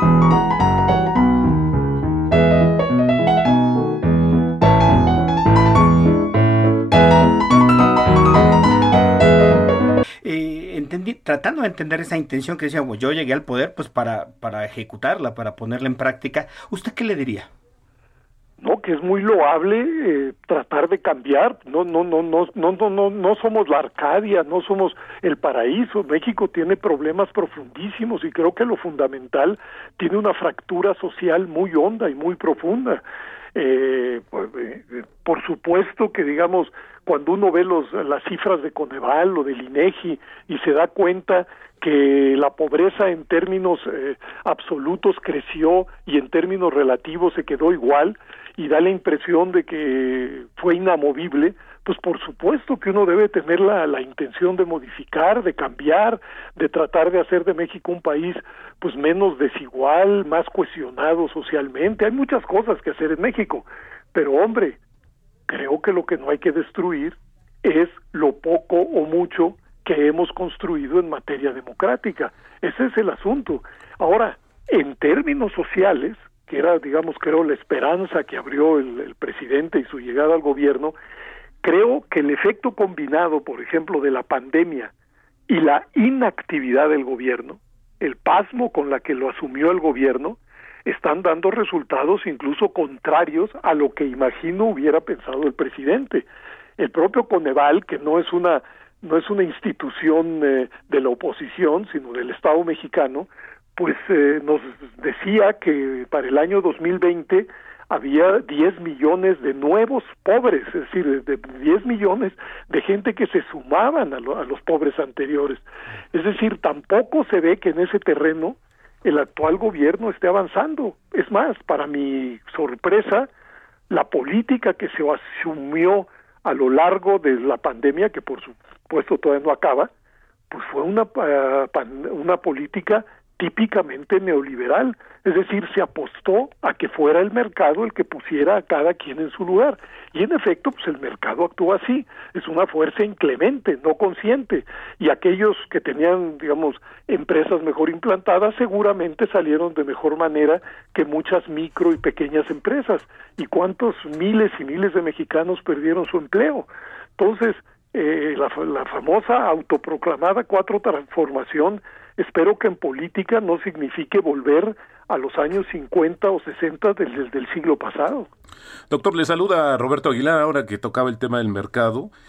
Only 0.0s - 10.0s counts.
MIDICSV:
0, 0, Header, 1, 2, 480
1, 0, Start_track
1, 0, Key_signature, 4, "major"
1, 0, Tempo, 287081
1, 25, Time_signature, 4, 2, 24, 8
1, 11552, Key_signature, 5, "major"
1, 16774, End_track
2, 0, Start_track
2, 0, Title_t, "Grand piano"
2, 0, Program_c, 0, 0
2, 0, Note_on_c, 0, 83, 65
2, 0, Note_on_c, 0, 87, 88
2, 35, Note_on_c, 0, 28, 69
2, 36, Note_on_c, 0, 40, 74
2, 280, Control_c, 0, 64, 127
2, 329, Note_off_c, 0, 83, 0
2, 353, Note_off_c, 0, 87, 0
2, 362, Note_on_c, 0, 85, 73
2, 380, Note_on_c, 0, 82, 55
2, 439, Note_off_c, 0, 28, 0
2, 440, Note_off_c, 0, 40, 0
2, 487, Note_off_c, 0, 82, 0
2, 511, Note_on_c, 0, 52, 40
2, 512, Note_on_c, 0, 82, 84
2, 516, Note_off_c, 0, 85, 0
2, 517, Note_on_c, 0, 56, 42
2, 528, Note_on_c, 0, 68, 48
2, 530, Control_c, 0, 64, 0
2, 539, Note_on_c, 0, 78, 64
2, 774, Note_off_c, 0, 52, 0
2, 778, Note_off_c, 0, 56, 0
2, 786, Note_off_c, 0, 68, 0
2, 818, Note_off_c, 0, 78, 0
2, 825, Note_off_c, 0, 82, 0
2, 843, Note_on_c, 0, 83, 78
2, 873, Note_on_c, 0, 80, 55
2, 987, Note_on_c, 0, 42, 67
2, 996, Note_off_c, 0, 83, 0
2, 999, Note_on_c, 0, 30, 66
2, 1002, Note_off_c, 0, 80, 0
2, 1003, Note_on_c, 0, 82, 89
2, 1009, Note_on_c, 0, 78, 59
2, 1255, Control_c, 0, 64, 127
2, 1277, Note_off_c, 0, 82, 0
2, 1290, Note_off_c, 0, 78, 0
2, 1302, Note_on_c, 0, 82, 72
2, 1315, Note_on_c, 0, 78, 53
2, 1395, Note_off_c, 0, 42, 0
2, 1402, Note_off_c, 0, 30, 0
2, 1448, Note_off_c, 0, 78, 0
2, 1466, Note_off_c, 0, 82, 0
2, 1466, Note_on_c, 0, 52, 37
2, 1473, Note_on_c, 0, 78, 81
2, 1482, Note_on_c, 0, 55, 38
2, 1482, Note_on_c, 0, 66, 43
2, 1483, Control_c, 0, 64, 0
2, 1493, Note_on_c, 0, 73, 57
2, 1730, Note_off_c, 0, 52, 0
2, 1742, Note_off_c, 0, 55, 0
2, 1742, Note_off_c, 0, 66, 0
2, 1770, Note_off_c, 0, 78, 0
2, 1775, Note_off_c, 0, 73, 0
2, 1777, Note_on_c, 0, 82, 65
2, 1795, Note_on_c, 0, 78, 51
2, 1920, Note_off_c, 0, 78, 0
2, 1924, Note_on_c, 0, 35, 61
2, 1924, Note_on_c, 0, 47, 63
2, 1931, Note_on_c, 0, 83, 77
2, 1944, Note_off_c, 0, 82, 0
2, 1945, Note_on_c, 0, 78, 54
2, 2211, Control_c, 0, 64, 127
2, 2342, Note_off_c, 0, 35, 0
2, 2342, Note_off_c, 0, 47, 0
2, 2400, Note_on_c, 0, 51, 53
2, 2411, Note_on_c, 0, 39, 60
2, 2445, Control_c, 0, 64, 0
2, 2770, Note_off_c, 0, 51, 0
2, 2777, Note_off_c, 0, 39, 0
2, 2894, Note_on_c, 0, 49, 58
2, 2898, Note_on_c, 0, 37, 54
2, 3259, Note_off_c, 0, 49, 0
2, 3262, Note_off_c, 0, 37, 0
2, 3320, Note_off_c, 0, 78, 0
2, 3380, Note_off_c, 0, 83, 0
2, 3387, Note_on_c, 0, 51, 58
2, 3391, Note_on_c, 0, 39, 58
2, 3748, Note_off_c, 0, 51, 0
2, 3750, Note_off_c, 0, 39, 0
2, 3867, Note_on_c, 0, 40, 69
2, 3877, Note_on_c, 0, 76, 89
2, 3886, Note_on_c, 0, 68, 68
2, 3892, Note_on_c, 0, 71, 64
2, 3902, Note_on_c, 0, 56, 50
2, 4140, Control_c, 0, 64, 127
2, 4156, Note_off_c, 0, 56, 0
2, 4172, Note_off_c, 0, 68, 0
2, 4175, Note_off_c, 0, 71, 0
2, 4189, Note_off_c, 0, 76, 0
2, 4194, Note_on_c, 0, 75, 77
2, 4275, Note_off_c, 0, 40, 0
2, 4347, Note_on_c, 0, 52, 42
2, 4355, Note_on_c, 0, 56, 39
2, 4362, Control_c, 0, 64, 0
2, 4366, Note_on_c, 0, 64, 43
2, 4612, Note_off_c, 0, 52, 0
2, 4617, Note_off_c, 0, 56, 0
2, 4625, Note_off_c, 0, 64, 0
2, 4670, Note_off_c, 0, 75, 0
2, 4670, Note_on_c, 0, 73, 76
2, 4842, Note_on_c, 0, 47, 62
2, 4991, Note_off_c, 0, 73, 0
2, 4994, Note_on_c, 0, 75, 67
2, 5151, Note_off_c, 0, 75, 0
2, 5160, Note_on_c, 0, 76, 78
2, 5244, Note_off_c, 0, 47, 0
2, 5323, Note_on_c, 0, 52, 38
2, 5326, Note_on_c, 0, 56, 40
2, 5332, Note_on_c, 0, 64, 46
2, 5469, Note_on_c, 0, 78, 88
2, 5475, Note_off_c, 0, 76, 0
2, 5583, Note_off_c, 0, 52, 0
2, 5586, Note_off_c, 0, 56, 0
2, 5590, Note_off_c, 0, 64, 0
2, 5629, Note_off_c, 0, 78, 0
2, 5635, Note_on_c, 0, 76, 73
2, 5771, Note_on_c, 0, 47, 67
2, 5771, Note_on_c, 0, 80, 90
2, 5792, Note_off_c, 0, 76, 0
2, 5813, Note_on_c, 0, 63, 52
2, 6060, Control_c, 0, 64, 127
2, 6071, Note_off_c, 0, 63, 0
2, 6187, Note_off_c, 0, 47, 0
2, 6273, Note_on_c, 0, 51, 46
2, 6278, Note_on_c, 0, 57, 46
2, 6285, Control_c, 0, 64, 0
2, 6287, Note_on_c, 0, 66, 46
2, 6536, Note_off_c, 0, 51, 0
2, 6540, Note_off_c, 0, 57, 0
2, 6546, Note_off_c, 0, 66, 0
2, 6732, Note_on_c, 0, 40, 73
2, 6774, Note_on_c, 0, 56, 46
2, 7025, Control_c, 0, 64, 127
2, 7031, Note_off_c, 0, 56, 0
2, 7148, Note_off_c, 0, 40, 0
2, 7230, Note_on_c, 0, 52, 41
2, 7230, Note_on_c, 0, 59, 53
2, 7234, Note_on_c, 0, 64, 46
2, 7243, Control_c, 0, 64, 0
2, 7494, Note_off_c, 0, 52, 0
2, 7495, Note_off_c, 0, 59, 0
2, 7497, Note_off_c, 0, 64, 0
2, 7538, Note_off_c, 0, 80, 0
2, 7715, Note_on_c, 0, 45, 74
2, 7719, Note_on_c, 0, 81, 103
2, 7721, Note_on_c, 0, 33, 72
2, 7734, Note_on_c, 0, 76, 75
2, 7744, Note_on_c, 0, 73, 71
2, 7971, Control_c, 0, 64, 127
2, 8018, Note_off_c, 0, 76, 0
2, 8023, Note_off_c, 0, 73, 0
2, 8031, Note_off_c, 0, 81, 0
2, 8034, Note_on_c, 0, 80, 94
2, 8098, Note_off_c, 0, 45, 0
2, 8101, Note_off_c, 0, 33, 0
2, 8173, Note_on_c, 0, 40, 67
2, 8177, Note_on_c, 0, 28, 72
2, 8213, Control_c, 0, 64, 0
2, 8477, Note_on_c, 0, 78, 83
2, 8511, Note_off_c, 0, 80, 0
2, 8564, Note_off_c, 0, 40, 0
2, 8567, Note_off_c, 0, 28, 0
2, 8652, Note_on_c, 0, 64, 48
2, 8655, Note_on_c, 0, 52, 47
2, 8656, Note_on_c, 0, 61, 48
2, 8816, Note_off_c, 0, 78, 0
2, 8831, Note_on_c, 0, 80, 82
2, 8922, Note_off_c, 0, 64, 0
2, 8923, Note_off_c, 0, 52, 0
2, 8925, Note_off_c, 0, 61, 0
2, 8980, Note_on_c, 0, 81, 91
2, 8992, Note_off_c, 0, 80, 0
2, 9122, Note_on_c, 0, 33, 75
2, 9128, Note_on_c, 0, 45, 78
2, 9294, Note_on_c, 0, 83, 99
2, 9306, Note_off_c, 0, 81, 0
2, 9457, Note_on_c, 0, 81, 86
2, 9463, Note_off_c, 0, 83, 0
2, 9518, Note_off_c, 0, 33, 0
2, 9522, Note_off_c, 0, 45, 0
2, 9613, Note_on_c, 0, 40, 83
2, 9618, Note_on_c, 0, 85, 100
2, 9625, Note_off_c, 0, 81, 0
2, 9652, Note_on_c, 0, 56, 51
2, 9907, Control_c, 0, 64, 127
2, 9910, Note_off_c, 0, 56, 0
2, 10029, Note_off_c, 0, 40, 0
2, 10116, Note_on_c, 0, 56, 51
2, 10120, Note_on_c, 0, 62, 54
2, 10126, Control_c, 0, 64, 0
2, 10128, Note_on_c, 0, 64, 59
2, 10379, Note_off_c, 0, 56, 0
2, 10382, Note_off_c, 0, 62, 0
2, 10388, Note_off_c, 0, 64, 0
2, 10602, Note_on_c, 0, 45, 88
2, 10642, Note_on_c, 0, 61, 59
2, 10855, Control_c, 0, 64, 127
2, 10893, Note_off_c, 0, 61, 0
2, 11006, Note_off_c, 0, 45, 0
2, 11093, Control_c, 0, 64, 0
2, 11095, Note_on_c, 0, 57, 53
2, 11099, Note_on_c, 0, 61, 58
2, 11110, Note_on_c, 0, 64, 62
2, 11353, Note_off_c, 0, 57, 0
2, 11356, Note_off_c, 0, 61, 0
2, 11364, Note_off_c, 0, 64, 0
2, 11381, Note_off_c, 0, 85, 0
2, 11566, Note_on_c, 0, 80, 116
2, 11574, Note_on_c, 0, 40, 92
2, 11590, Note_on_c, 0, 76, 92
2, 11598, Note_on_c, 0, 71, 90
2, 11601, Note_on_c, 0, 56, 63
2, 11823, Control_c, 0, 64, 127
2, 11851, Note_off_c, 0, 56, 0
2, 11867, Note_off_c, 0, 76, 0
2, 11871, Note_off_c, 0, 71, 0
2, 11876, Note_off_c, 0, 80, 0
2, 11885, Note_on_c, 0, 82, 109
2, 11973, Note_off_c, 0, 40, 0
2, 12047, Control_c, 0, 64, 0
2, 12057, Note_on_c, 0, 56, 59
2, 12066, Note_on_c, 0, 59, 54
2, 12071, Note_on_c, 0, 64, 64
2, 12314, Note_off_c, 0, 56, 0
2, 12320, Note_off_c, 0, 59, 0
2, 12324, Note_off_c, 0, 64, 0
2, 12357, Note_off_c, 0, 82, 0
2, 12377, Note_on_c, 0, 83, 93
2, 12526, Note_off_c, 0, 83, 0
2, 12541, Note_on_c, 0, 47, 90
2, 12549, Note_on_c, 0, 85, 109
2, 12580, Note_on_c, 0, 63, 61
2, 12690, Note_off_c, 0, 85, 0
2, 12718, Note_on_c, 0, 83, 83
2, 12785, Control_c, 0, 64, 127
2, 12825, Note_off_c, 0, 63, 0
2, 12855, Note_off_c, 0, 83, 0
2, 12857, Note_on_c, 0, 88, 107
2, 12936, Note_off_c, 0, 47, 0
2, 13004, Note_off_c, 0, 88, 0
2, 13005, Control_c, 0, 64, 0
2, 13012, Note_on_c, 0, 54, 57
2, 13018, Note_on_c, 0, 59, 53
2, 13018, Note_on_c, 0, 87, 99
2, 13035, Note_on_c, 0, 63, 56
2, 13038, Note_on_c, 0, 83, 73
2, 13042, Note_on_c, 0, 78, 78
2, 13270, Note_off_c, 0, 54, 0
2, 13274, Note_off_c, 0, 59, 0
2, 13287, Note_off_c, 0, 63, 0
2, 13291, Note_off_c, 0, 83, 0
2, 13312, Note_off_c, 0, 78, 0
2, 13316, Note_on_c, 0, 83, 91
2, 13321, Note_off_c, 0, 87, 0
2, 13338, Note_on_c, 0, 78, 68
2, 13345, Note_on_c, 0, 75, 69
2, 13470, Note_on_c, 0, 39, 89
2, 13495, Note_on_c, 0, 54, 83
2, 13624, Note_off_c, 0, 78, 0
2, 13628, Note_off_c, 0, 75, 0
2, 13635, Note_off_c, 0, 83, 0
2, 13644, Note_on_c, 0, 85, 97
2, 13732, Control_c, 0, 64, 127
2, 13797, Note_off_c, 0, 85, 0
2, 13801, Note_on_c, 0, 87, 100
2, 13853, Note_off_c, 0, 39, 0
2, 13868, Note_off_c, 0, 54, 0
2, 13946, Note_on_c, 0, 83, 96
2, 13950, Note_on_c, 0, 40, 78
2, 13955, Note_off_c, 0, 87, 0
2, 13965, Note_on_c, 0, 78, 87
2, 13970, Control_c, 0, 64, 0
2, 13971, Note_on_c, 0, 75, 84
2, 13974, Note_on_c, 0, 56, 83
2, 14248, Note_on_c, 0, 82, 100
2, 14251, Note_off_c, 0, 78, 0
2, 14254, Note_off_c, 0, 75, 0
2, 14263, Note_off_c, 0, 83, 0
2, 14333, Note_off_c, 0, 40, 0
2, 14347, Note_off_c, 0, 56, 0
2, 14420, Note_off_c, 0, 82, 0
2, 14426, Note_on_c, 0, 44, 77
2, 14436, Note_on_c, 0, 83, 111
2, 14462, Note_on_c, 0, 59, 73
2, 14564, Note_on_c, 0, 82, 89
2, 14592, Note_off_c, 0, 83, 0
2, 14736, Note_off_c, 0, 82, 0
2, 14747, Note_on_c, 0, 80, 96
2, 14810, Note_off_c, 0, 44, 0
2, 14831, Note_off_c, 0, 59, 0
2, 14907, Note_off_c, 0, 80, 0
2, 14918, Note_on_c, 0, 78, 93
2, 14921, Note_on_c, 0, 42, 84
2, 14937, Note_on_c, 0, 75, 72
2, 14938, Note_on_c, 0, 71, 74
2, 14946, Note_on_c, 0, 58, 74
2, 15298, Note_off_c, 0, 42, 0
2, 15313, Note_off_c, 0, 58, 0
2, 15368, Note_off_c, 0, 75, 0
2, 15369, Note_off_c, 0, 71, 0
2, 15384, Note_on_c, 0, 40, 71
2, 15385, Note_on_c, 0, 76, 106
2, 15391, Note_off_c, 0, 78, 0
2, 15409, Note_on_c, 0, 68, 78
2, 15409, Note_on_c, 0, 71, 82
2, 15413, Note_on_c, 0, 56, 75
2, 15657, Control_c, 0, 64, 127
2, 15691, Note_off_c, 0, 71, 0
2, 15692, Note_off_c, 0, 68, 0
2, 15701, Note_off_c, 0, 76, 0
2, 15712, Note_on_c, 0, 75, 85
2, 15735, Note_on_c, 0, 71, 67
2, 15739, Note_on_c, 0, 68, 65
2, 15768, Note_off_c, 0, 40, 0
2, 15785, Note_off_c, 0, 56, 0
2, 15878, Control_c, 0, 64, 0
2, 15890, Note_on_c, 0, 42, 71
2, 15919, Note_on_c, 0, 58, 67
2, 16164, Note_off_c, 0, 71, 0
2, 16166, Note_off_c, 0, 68, 0
2, 16185, Note_off_c, 0, 75, 0
2, 16195, Note_on_c, 0, 73, 84
2, 16262, Note_off_c, 0, 42, 0
2, 16280, Note_off_c, 0, 58, 0
2, 16363, Note_on_c, 0, 44, 67
2, 16388, Note_on_c, 0, 59, 70
2, 16510, Note_off_c, 0, 73, 0
2, 16525, Note_on_c, 0, 75, 61
2, 16673, Note_off_c, 0, 75, 0
2, 16675, Note_on_c, 0, 73, 76
2, 16737, Note_off_c, 0, 44, 0
2, 16752, Note_off_c, 0, 59, 0
2, 16774, Note_off_c, 0, 73, 0
2, 16774, End_track
0, 0, End_of_file